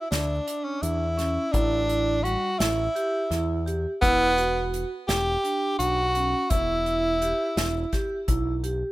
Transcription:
0.11 picked electric bass D2, tenor saxophone D4, snare, closed hi-hat
0.47 vibraphone D4, closed hi-hat
0.64 tenor saxophone C#4
0.82 picked electric bass E2, tenor saxophone E4, closed hi-hat
1.18 vibraphone C#4, snare, closed hi-hat
1.52 picked electric bass A1, tenor saxophone D4, vibraphone E4, kick, closed hi-hat
1.89 vibraphone E4, closed hi-hat
2.23 vibraphone G3, tenor saxophone F#4, closed hi-hat
2.59 picked electric bass A1, tenor saxophone E4, vibraphone E4, snare, closed hi-hat
2.95 vibraphone G4, closed hi-hat
3.31 picked electric bass E2, vibraphone E4, snare, closed hi-hat
3.66 vibraphone G4, closed hi-hat
4.01 picked electric bass E1, tenor saxophone B3, vibraphone E4, kick, closed hi-hat
4.37 vibraphone F#4, closed hi-hat
4.74 closed hi-hat
5.08 picked electric bass E1, tenor saxophone G4, snare, closed hi-hat
5.44 vibraphone D4, closed hi-hat
5.79 picked electric bass B1, tenor saxophone F#4, closed hi-hat
6.15 vibraphone C#4, closed hi-hat
6.50 picked electric bass E1, tenor saxophone E4, vibraphone E4, kick, closed hi-hat
6.86 vibraphone E4, closed hi-hat
7.22 vibraphone G4, closed hi-hat
7.57 picked electric bass E1, vibraphone E4, snare, closed hi-hat
7.93 vibraphone G4, kick, snare, closed hi-hat
8.28 picked electric bass B1, vibraphone E4, kick, closed hi-hat
8.64 vibraphone G4, closed hi-hat

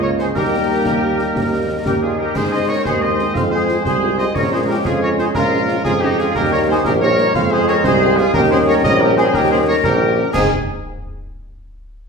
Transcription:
Already playing: tuba C#2, trombone section G#3 A#3, french horn section G#3 A#3 F4
0.02 flute section A#4, woodwind section C#5, cornet C#5
0.19 flute section G#4, woodwind section C5, cornet C5, snare
0.35 tuba D#2, trombone section G3 A#3, french horn section G3 A#3 D#4, flute section G4, cornet A#4, woodwind section A#4, concert bass drum, snare, crash
0.85 tuba D#2, concert bass drum, snare
1.19 snare
1.35 tuba D#2, concert bass drum, snare
1.85 tuba D#2, french horn section G3 A#3 D#4, flute section G4, woodwind section A#4, cornet A#4, concert bass drum, snare
2.01 flute section F4, woodwind section G#4, cornet G#4
2.18 flute section G4, woodwind section A#4, cornet A#4
2.35 tuba G#2, trombone section G#3 C4, flute section G#4, woodwind section C5, cornet C5, concert bass drum, snare, crash
2.51 french horn section G#3 C4 D#4, flute section C5, woodwind section D#5, cornet D#5
2.68 french horn section G#3 C4 D#4, flute section A#4, cornet C#5, woodwind section C#5
2.84 tuba D#2, flute section G#4, cornet C5, woodwind section C5, concert bass drum, snare
3.01 french horn section G#3 C4 D#4, flute section C5, cornet D#5, woodwind section D#5
3.19 french horn section G#3 C4 D#4, snare
3.35 tuba F2, flute section C5, cornet F5, woodwind section F5, concert bass drum, snare
3.51 french horn section G#3 C4 F4, flute section G#4, cornet C5, woodwind section C5
3.68 french horn section G#3 C4 F4, snare
3.84 tuba C2, flute section G#4, cornet C5, woodwind section C5, concert bass drum, snare
4.02 french horn section G#3 C4 F4
4.18 french horn section G#3 C4 F4, flute section C5, cornet D#5, woodwind section D#5, snare
4.34 tuba A#1, trombone section G#3 C#4, flute section A#4, woodwind section C#5, cornet C#5, concert bass drum, snare, crash
4.52 french horn section G#3 C#4 F4, flute section G#4, woodwind section C5, cornet C5
4.68 french horn section G#3 C#4 F4, flute section G4, cornet A#4, woodwind section A#4
4.84 tuba F2, flute section F4, cornet G#4, woodwind section G#4, concert bass drum, snare
5.01 french horn section G#3 C#4 F4, flute section A#4, woodwind section C#5, cornet C#5
5.18 french horn section G#3 C#4 F4, flute section G#4, cornet C5, woodwind section C5, snare
5.35 tuba A#1, flute section F4, cornet A#4, woodwind section A#4, concert bass drum, snare
5.52 french horn section G#3 C#4 F4
5.68 french horn section G#3 C#4 F4, snare
5.84 tuba F2, flute section F4, cornet G#4, woodwind section G#4, concert bass drum, snare
6.01 french horn section G#3 C#4 F4, flute section D#4, cornet G4, woodwind section G4
6.18 french horn section G#3 C#4 F4, flute section F4, woodwind section G#4, cornet G#4, snare
6.34 tuba D#2, trombone section G3 A#3, flute section G4, woodwind section A#4, cornet A#4, concert bass drum, snare, crash
6.52 french horn section G3 A#3 D#4, flute section A#4, woodwind section C#5, cornet C#5
6.68 french horn section G3 A#3 D#4, flute section G#4, woodwind section C5, cornet C5
6.85 tuba A#1, flute section G4, woodwind section A#4, cornet A#4, concert bass drum, snare
7.01 french horn section G3 A#3 D#4, flute section A#4, woodwind section C#5, cornet C#5
7.18 french horn section G3 A#3 D#4, snare
7.34 tuba F2, trombone section G#3 C4, flute section C5, woodwind section F5, cornet F5, concert bass drum, snare
7.51 french horn section F3 G#3 C4, flute section G#4, woodwind section C5, cornet C5
7.68 french horn section F3 G#3 C4, flute section A#4, cornet C#5, woodwind section C#5, snare
7.84 tuba C2, flute section G#4, cornet C5, woodwind section C5, concert bass drum, snare
8.01 french horn section F3 G#3 C4
8.17 french horn section F3 G#3 C4, flute section F4, cornet G#4, woodwind section G#4, snare
8.34 tuba D#2, trombone section G3 C#4, flute section G4, cornet A#4, woodwind section A#4, concert bass drum, snare, crash
8.50 french horn section G3 A#3 C#4, flute section G#4, cornet C5, woodwind section C5
8.67 french horn section G3 A#3 C#4, flute section A#4, cornet C#5, woodwind section C#5
8.84 tuba A#1, flute section A#4, cornet D#5, woodwind section D#5, concert bass drum, snare
9.01 french horn section G3 A#3 C#4, flute section G4, woodwind section A#4, cornet A#4
9.17 french horn section G3 A#3 C#4, flute section G#4, cornet C5, woodwind section C5, snare
9.34 tuba D#2, flute section G4, cornet A#4, woodwind section A#4, concert bass drum, snare
9.50 french horn section G3 A#3 C#4, flute section G#4, woodwind section C5, cornet C5
9.68 french horn section G3 A#3 C#4, flute section A#4, woodwind section C#5, cornet C#5
9.84 tuba A#1, flute section G4, cornet A#4, woodwind section A#4, concert bass drum, snare
10.01 french horn section G3 A#3 C#4
10.17 french horn section G3 A#3 C#4
10.33 tuba G#2, french horn section G#3 C4 D#4, trombone section G#3 C4, cornet G#4, woodwind section G#4, flute section G#5, concert bass drum, snare, crash

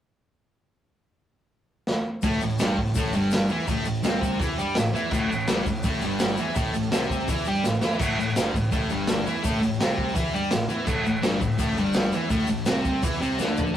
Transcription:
1.87 snare
2.22 picked electric bass A1, distorted electric guitar A2 A3, kick, open hi-hat, shaker
2.41 picked electric bass A1, distorted electric guitar A2, shaker
2.50 shaker
2.59 picked electric bass G1, distorted electric guitar G2 G3, snare, open hi-hat, shaker
2.77 picked electric bass A1, distorted electric guitar A2, kick
2.86 shaker
2.95 picked electric bass A1, distorted electric guitar A2 A3, kick, open hi-hat, shaker
3.13 picked electric bass G1, distorted electric guitar G2 G3, shaker
3.22 shaker
3.31 snare, open hi-hat, shaker
3.48 picked electric bass E2, distorted electric guitar E3 E4, shaker
3.67 picked electric bass A1, distorted electric guitar A2 A3, kick, open hi-hat, shaker
3.85 picked electric bass A1, distorted electric guitar A2, shaker
3.95 shaker
4.03 picked electric bass C2, distorted electric guitar C3 C4, snare, open hi-hat, shaker
4.22 kick, shaker
4.39 picked electric bass E2, distorted electric guitar E3 E4, kick, open hi-hat, shaker
4.57 picked electric bass G2, distorted electric guitar G3 G4, shaker
4.69 shaker
4.75 picked electric bass A1, distorted electric guitar A2, snare, open hi-hat, shaker
4.94 picked electric bass E2, distorted electric guitar E3 E4, shaker
5.11 picked electric bass A1, distorted electric guitar A2 A3, kick, crash, shaker
5.29 picked electric bass A1, distorted electric guitar A2, shaker
5.48 picked electric bass G1, distorted electric guitar G2 G3, snare, open hi-hat, shaker
5.66 picked electric bass A1, distorted electric guitar A2, kick, shaker
5.75 shaker
5.83 picked electric bass A1, distorted electric guitar A2 A3, kick, open hi-hat, shaker
6.01 picked electric bass G1, distorted electric guitar G2 G3, shaker
6.11 shaker
6.19 snare, open hi-hat, shaker
6.29 shaker
6.37 picked electric bass E2, distorted electric guitar E3 E4, shaker
6.55 picked electric bass A1, distorted electric guitar A2 A3, kick, open hi-hat, shaker
6.74 picked electric bass A1, distorted electric guitar A2, shaker
6.83 shaker
6.92 picked electric bass C2, distorted electric guitar C3 C4, snare, open hi-hat, shaker
7.03 shaker
7.10 kick, shaker
7.20 shaker
7.28 picked electric bass E2, distorted electric guitar E3 E4, kick, open hi-hat, shaker
7.38 shaker
7.45 picked electric bass G2, distorted electric guitar G3 G4, shaker
7.55 shaker
7.64 picked electric bass A1, distorted electric guitar A2, snare, shaker
7.81 picked electric bass E2, distorted electric guitar E3 E4, snare, shaker
7.92 shaker
7.99 picked electric bass A1, distorted electric guitar A2 A3, kick, open hi-hat, crash, shaker
8.18 picked electric bass A1, distorted electric guitar A2, shaker
8.29 shaker
8.35 picked electric bass G1, distorted electric guitar G2 G3, snare, open hi-hat, shaker
8.54 picked electric bass A1, distorted electric guitar A2, kick, shaker
8.71 picked electric bass A1, distorted electric guitar A2 A3, kick, open hi-hat, shaker
8.90 picked electric bass G1, distorted electric guitar G2 G3, shaker
9.07 snare, open hi-hat, shaker
9.26 picked electric bass E2, distorted electric guitar E3 E4, shaker
9.43 picked electric bass A1, distorted electric guitar A2 A3, kick, open hi-hat, shaker
9.62 picked electric bass A1, distorted electric guitar A2, shaker
9.73 shaker
9.80 picked electric bass C2, distorted electric guitar C3 C4, snare, open hi-hat, shaker
9.98 kick
10.09 shaker
10.15 picked electric bass E2, distorted electric guitar E3 E4, kick, open hi-hat, shaker
10.33 picked electric bass G2, distorted electric guitar G3 G4, shaker
10.43 shaker
10.51 picked electric bass A1, distorted electric guitar A2, snare, open hi-hat, shaker
10.69 picked electric bass E2, distorted electric guitar E3 E4, shaker
10.86 picked electric bass A1, distorted electric guitar A2 A3, kick, crash, shaker
11.05 picked electric bass A1, distorted electric guitar A2, shaker
11.16 shaker
11.22 picked electric bass G1, distorted electric guitar G2 G3, snare, open hi-hat, shaker
11.41 picked electric bass A1, distorted electric guitar A2, kick, shaker
11.51 shaker
11.58 picked electric bass A1, distorted electric guitar A2 A3, kick, open hi-hat, shaker
11.75 picked electric bass G1, distorted electric guitar G2 G3, shaker
11.86 shaker
11.93 snare, open hi-hat, shaker
12.03 shaker
12.12 picked electric bass E2, distorted electric guitar E3 E4, shaker
12.29 picked electric bass A1, distorted electric guitar A2 A3, kick, open hi-hat, shaker
12.39 shaker
12.47 picked electric bass A1, distorted electric guitar A2, shaker
12.66 picked electric bass C2, distorted electric guitar C3 C4, snare, open hi-hat, shaker
12.84 kick, shaker
13.03 picked electric bass E2, distorted electric guitar E3 E4, kick, open hi-hat, shaker
13.13 shaker
13.20 picked electric bass C2, distorted electric guitar C3 C4, shaker
13.39 picked electric bass D2, distorted electric guitar D3 D4, snare, shaker
13.57 floor tom, shaker

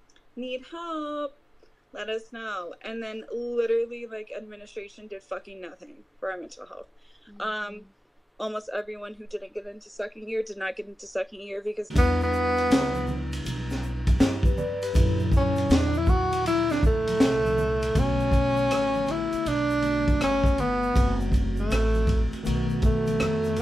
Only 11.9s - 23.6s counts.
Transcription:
11.94 upright bass E2, tine electric piano G3 B3 D4 E4, tenor saxophone B3, kick, ride, shaker
12.20 tenor saxophone B3, shaker
12.33 shaker
12.57 ride, shaker
12.71 upright bass C#2, snare, hi-hat pedal, ride, shaker
12.94 high conga, shaker
13.07 high conga, low conga, shaker
13.32 ride, shaker
13.45 upright bass B1, ride, high conga, shaker
13.70 snare, shaker
13.83 shaker
14.07 kick, ride, high conga, shaker
14.20 upright bass G2, tine electric piano E4 G4, snare, hi-hat pedal, ride, shaker
14.43 tine electric piano G4 B4, kick, high conga, shaker
14.58 tine electric piano B4 D5, low conga, shaker
14.82 tine electric piano G4 B4, ride, shaker
14.94 upright bass F#2, tine electric piano A#2 D3 F#3 E4, kick, ride, shaker
15.19 shaker
15.32 kick, shaker
15.37 tenor saxophone C#4
15.56 ride, shaker
15.70 upright bass E2, tenor saxophone D4, snare, hi-hat pedal, ride, shaker
15.94 tenor saxophone E4, high conga, shaker
16.07 tenor saxophone F#4, kick, high conga, low conga, shaker
16.32 ride, shaker
16.45 upright bass D2, tenor saxophone E4, ride, high conga, shaker
16.70 tenor saxophone D4, snare, shaker
16.83 tenor saxophone A3, kick, shaker
17.07 ride, high conga, shaker
17.20 upright bass C2, snare, hi-hat pedal, ride, shaker
17.45 high conga, shaker
17.58 low conga, shaker
17.82 ride, shaker
17.94 upright bass B1, tine electric piano D3 A3 B3 F#4, kick, ride, shaker
17.99 tenor saxophone C#4
18.20 shaker
18.32 kick, ride, shaker
18.56 shaker
18.70 upright bass A1, cross-stick, hi-hat pedal, ride, shaker
18.95 high conga, shaker
19.07 tenor saxophone E4, ride, high conga, low conga, shaker
19.33 muted upright bass stroke, ride, shaker
19.46 upright bass B1, tenor saxophone D4, ride, shaker
19.70 shaker
19.82 tine electric piano D3 A3 B3 F#4, ride, shaker
20.08 kick, ride, high conga, shaker
20.20 upright bass G1, tenor saxophone C#4, cross-stick, hi-hat pedal, ride, shaker
20.44 kick, cross-stick, shaker
20.58 tenor saxophone B3, ride, low conga, shaker
20.83 shaker
20.93 upright bass F#1, tine electric piano E3 A3 C4 F#4, kick, ride, shaker
21.20 shaker
21.32 kick, ride, shaker
21.56 tenor saxophone A3, shaker
21.70 upright bass A1, cross-stick, hi-hat pedal, ride, shaker
21.94 high conga, shaker
22.07 kick, ride, high conga, low conga, shaker
22.32 muted upright bass stroke, ride, shaker
22.43 upright bass B1, tine electric piano D#3 A3 B3 F#4, ride, shaker
22.69 shaker
22.82 tenor saxophone A3, kick, ride, shaker
23.07 ride, high conga, shaker
23.20 upright bass F2, cross-stick, hi-hat pedal, ride, shaker
23.44 cross-stick, shaker
23.56 ride, low conga, shaker

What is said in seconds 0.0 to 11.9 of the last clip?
need help let us know. And then literally like administration did fucking nothing for our mental health. Um almost everyone who didn't get into second year did not get into second year because